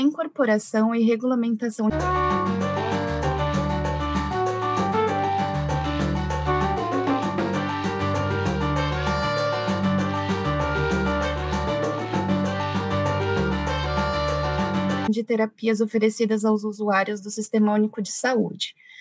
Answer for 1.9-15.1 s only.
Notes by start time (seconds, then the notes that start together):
Already playing: D2 F#3 D#4 F#4 F#5
1.99 F#4, cowbell, high conga, long guiro, maracas
2.15 D4 D5 D6, high conga, low agogo, maracas
2.30 G1, cowbell, high conga, low timbale, low agogo, short guiro, maracas
2.45 A#3 A#4 A#5, cowbell, high conga, short guiro, maracas
2.61 D3 D4 D5, cowbell, high conga, long guiro, maracas
2.76 G3 A#3 G4 G5, low agogo, maracas
2.91 D3 D4 D5, cowbell, high conga, low timbale, low agogo, short guiro, maracas
3.07 D2, cowbell, high conga, short guiro, maracas
3.22 G3 C4 G4 G5, cowbell, high conga, low conga, low agogo, long guiro, maracas
3.38 D3 D4 D5, high conga, low agogo, maracas
3.53 D2 D4, cowbell, high conga, low timbale, short guiro, maracas
3.69 F#3 F#4 F#5, high conga, low agogo, short guiro, maracas
3.84 cowbell, high conga, low agogo, long guiro, maracas
3.99 D3 D4 D5, high conga, maracas
4.15 cowbell, high conga, low timbale, low agogo, short guiro, maracas
4.30 A1 F#3 F#4 F#5, high conga, low agogo, short guiro, maracas
4.46 cowbell, high conga, long guiro, maracas
4.61 D4 D5 D6, high conga, low agogo, maracas
4.76 G1 G4, cowbell, high conga, low timbale, low agogo, short guiro, maracas
4.92 A#3 A4 A#4 A#5, cowbell, high conga, short guiro, maracas
5.07 D3 D4 G4 D5, cowbell, high conga, long guiro, maracas
5.23 G3 G4 G5, high conga, low agogo, maracas
5.38 D3 D4 D5, cowbell, high conga, low timbale, low agogo, short guiro, maracas
5.53 D2, cowbell, high conga, short guiro, maracas
5.69 G3 G4 G5, cowbell, high conga, low conga, low agogo, long guiro, maracas
5.84 D3 D4 D5, high conga, low agogo, maracas
5.99 D2, cowbell, high conga, low timbale, short guiro, maracas
6.15 F#3 F#4 F#5, high conga, low agogo, short guiro, maracas
6.30 cowbell, low agogo, long guiro, maracas
6.46 D3 D4 F#4 D5, high conga, maracas
6.61 G4, cowbell, high conga, low timbale, low agogo, short guiro, maracas
6.76 A1 F#3 F4 F#4 F#5, high bongo, high conga, low agogo, short guiro, maracas
6.91 F#4, cowbell, high conga, high timbale, long guiro, maracas
7.07 C4 D4 D5 D6, low bongo, high conga, high timbale, low agogo, maracas
7.22 G1, cowbell, low bongo, high conga, low agogo, short guiro, maracas
7.38 A#3 A#4 A#5, cowbell, low bongo, high conga, low timbale, short guiro, maracas
7.53 D3 D4 G4 D5, cowbell, high conga, long guiro, maracas
7.69 high conga, low agogo, maracas
7.84 G3 G4 A#4, cowbell, high conga, low timbale, low agogo, short guiro, maracas
7.99 G2 D3 D4 D5, cowbell, short guiro, maracas
8.14 G4 A#4, cowbell, high conga, low conga, low agogo, long guiro, maracas
8.30 G3 G4 A#4, high conga, low conga, low agogo, maracas
8.45 D2, cowbell, high conga, low timbale, short guiro, maracas
8.61 D3 D4 D5, high conga, low agogo, short guiro, maracas
8.76 A4 C5, cowbell, high conga, low agogo, long guiro, maracas
8.91 F#3 F#4 A#4 C5 D5, high conga, maracas
9.06 cowbell, high conga, low timbale, low agogo, short guiro, maracas
9.21 A1 D3 D4 D5, high conga, low agogo, short guiro, maracas
9.37 cowbell, long guiro, maracas
9.52 F#3 F#4 C5, high conga, low agogo, maracas
9.67 G1, cowbell, high conga, low timbale, low agogo, short guiro, maracas
9.82 D3 D4 D5, cowbell, high conga, short guiro, maracas
9.98 D3 D4 G4 D5, cowbell, high conga, long guiro, maracas
10.13 high conga, low agogo, maracas
10.29 G3 G4 A#4, cowbell, high conga, low timbale, low agogo, short guiro, maracas
10.44 D2 D3 D4 D5, cowbell, short guiro, maracas
10.59 G4 A#4, cowbell, high conga, low conga, low agogo, long guiro, maracas
10.75 G3 G4 A#4, high conga, low conga, low agogo, maracas
10.90 D2, cowbell, high conga, low timbale, short guiro, maracas
11.05 D3 D4 D5, high conga, low agogo, short guiro, maracas
11.20 A4 C5, cowbell, low agogo, long guiro, maracas
11.36 F#3 F#4 A#4 C5 D5, high conga, maracas
11.51 cowbell, high conga, low timbale, low agogo, short guiro, maracas
11.66 A1 D3 D4 D5, high bongo, high conga, low agogo, short guiro, maracas
11.82 cowbell, high bongo, high conga, long guiro, maracas
11.97 F#3 F#4 A4, low bongo, high conga, low agogo, maracas
12.13 G1, cowbell, low bongo, high conga, low timbale, low agogo, short guiro, maracas
12.28 D3 D4 D5, cowbell, low bongo, high conga, short guiro, maracas
12.44 D3 D4 G4 D5, cowbell, high conga, long guiro, maracas
12.60 high conga, low agogo, maracas
12.74 G3 G4 A#4, cowbell, high conga, low timbale, low agogo, short guiro, maracas
12.90 G2 D3 D4 D5, cowbell, high conga, short guiro, maracas
13.05 G4 A#4, cowbell, high conga, low conga, low agogo, long guiro, maracas
13.20 G3 G4 A#4, low agogo, maracas
13.36 D2, cowbell, high conga, low timbale, short guiro, maracas
13.51 D3 D4 D5, high conga, low agogo, short guiro, maracas
13.66 A4 C5, cowbell, low agogo, long guiro, maracas
13.82 F#3 F#4 A#4 C5 D5, high conga, maracas
13.97 cowbell, high conga, low timbale, low agogo, short guiro, maracas
14.12 D2 D3 D4 D5, high conga, low agogo, short guiro, maracas
14.28 cowbell, high conga, long guiro, maracas
14.43 F#3 F#4 C5, high conga, low agogo, maracas
14.58 G1, cowbell, high conga, low timbale, low agogo, short guiro, maracas
14.73 D3 D4 D5, cowbell, high conga, short guiro, maracas
14.89 D3 D4 G4 D5, cowbell, high conga, long guiro, maracas
15.04 high conga, low agogo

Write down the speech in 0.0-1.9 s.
a incorporação e regulamentação